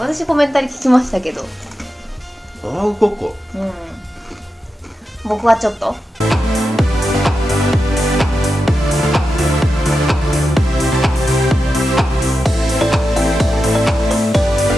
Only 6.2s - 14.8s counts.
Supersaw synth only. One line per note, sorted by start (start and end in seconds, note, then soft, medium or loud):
6.20 6.40 C4 medium
6.20 6.40 E4 medium
6.20 6.40 A4 medium
6.20 6.40 C5 medium
6.20 6.40 E5 loud
6.43 6.59 C4 medium
6.43 6.59 E4 medium
6.43 6.59 A4 medium
6.43 6.59 C5 medium
6.43 6.59 E5 loud
6.79 7.11 B3 loud
6.79 7.11 D4 medium
6.79 7.11 G4 medium
6.79 7.11 B4 medium
6.79 7.11 D5 loud
7.14 7.47 B3 loud
7.14 7.47 D4 medium
7.14 7.47 G4 medium
7.14 7.47 B4 medium
7.14 7.47 F5 loud
7.50 7.70 B3 medium
7.50 7.70 D4 medium
7.50 7.70 G4 medium
7.50 7.70 B4 medium
7.50 7.70 E5 loud
7.73 7.94 B3 medium
7.73 7.94 D4 medium
7.73 7.94 G4 medium
7.73 7.94 B4 medium
7.73 7.94 D5 medium
7.97 8.29 B3 medium
7.97 8.29 D4 medium
7.97 8.29 G4 medium
7.97 8.29 B4 medium
7.97 8.29 D5 loud
8.32 8.48 B3 medium
8.32 8.48 D4 medium
8.32 8.48 G4 medium
8.32 8.48 B4 medium
8.32 8.48 D5 medium
8.68 9.00 D4 loud
8.68 9.00 E4 medium
8.68 9.00 F4 medium
8.68 9.00 A4 medium
8.68 9.00 D5 loud
9.03 9.36 D4 loud
9.03 9.36 E4 medium
9.03 9.36 F4 medium
9.03 9.36 A4 medium
9.03 9.36 F5 loud
9.39 9.59 D4 medium
9.39 9.59 E4 medium
9.39 9.59 F4 medium
9.39 9.59 A4 medium
9.39 9.59 E5 loud
9.62 9.83 D4 medium
9.62 9.83 E4 medium
9.62 9.83 F4 medium
9.62 9.83 A4 medium
9.62 9.83 C5 medium
9.86 10.18 D4 medium
9.86 10.18 E4 medium
9.86 10.18 F4 medium
9.86 10.18 A4 medium
9.86 10.18 D5 loud
10.21 10.37 D4 medium
10.21 10.37 E4 medium
10.21 10.37 F4 medium
10.21 10.37 A4 medium
10.21 10.37 D5 loud
10.56 10.89 C4 loud
10.56 10.89 E4 medium
10.56 10.89 G4 medium
10.56 10.89 C5 medium
10.56 10.89 E5 loud
10.92 11.25 C4 loud
10.92 11.25 E4 medium
10.92 11.25 G4 medium
10.92 11.25 C5 medium
10.92 11.25 A5 loud
11.27 11.48 C4 medium
11.27 11.48 E4 medium
11.27 11.48 G4 medium
11.27 11.48 C5 medium
11.27 11.48 G5 loud
11.51 11.72 C4 medium
11.51 11.72 E4 medium
11.51 11.72 G4 medium
11.51 11.72 C5 medium
11.51 11.72 D5 medium
11.74 12.07 C4 medium
11.74 12.07 E4 medium
11.74 12.07 G4 medium
11.74 12.07 C5 medium
11.74 12.07 E5 loud
12.10 12.26 C4 medium
12.10 12.26 E4 medium
12.10 12.26 G4 medium
12.10 12.26 C5 medium
12.10 12.26 E5 medium
12.45 12.78 C4 loud
12.45 12.78 E4 medium
12.45 12.78 A4 medium
12.45 12.78 C5 medium
12.45 12.78 E5 loud
12.81 13.14 C4 medium
12.81 13.14 E4 medium
12.81 13.14 A4 medium
12.81 13.14 C5 medium
12.81 13.14 A5 loud
13.16 13.37 C4 medium
13.16 13.37 E4 medium
13.16 13.37 A4 medium
13.16 13.37 C5 medium
13.16 13.37 G5 loud
13.40 13.61 C4 medium
13.40 13.61 E4 medium
13.40 13.61 A4 medium
13.40 13.61 C5 medium
13.40 13.61 D5 medium
13.64 13.96 C4 medium
13.64 13.96 E4 medium
13.64 13.96 A4 medium
13.64 13.96 C5 medium
13.64 13.96 E5 loud
13.99 14.15 C4 medium
13.99 14.15 E4 medium
13.99 14.15 A4 medium
13.99 14.15 C5 medium
13.99 14.15 E5 loud
14.34 14.67 B3 loud
14.34 14.67 D4 medium
14.34 14.67 G4 medium
14.34 14.67 B4 medium
14.34 14.67 D5 loud
14.70 14.77 B3 loud
14.70 14.77 D4 medium
14.70 14.77 G4 medium
14.70 14.77 B4 medium
14.70 14.77 F5 loud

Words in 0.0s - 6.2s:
私コメンタリー聞きましたけど。ああここ。うん。僕はちょっと。うん。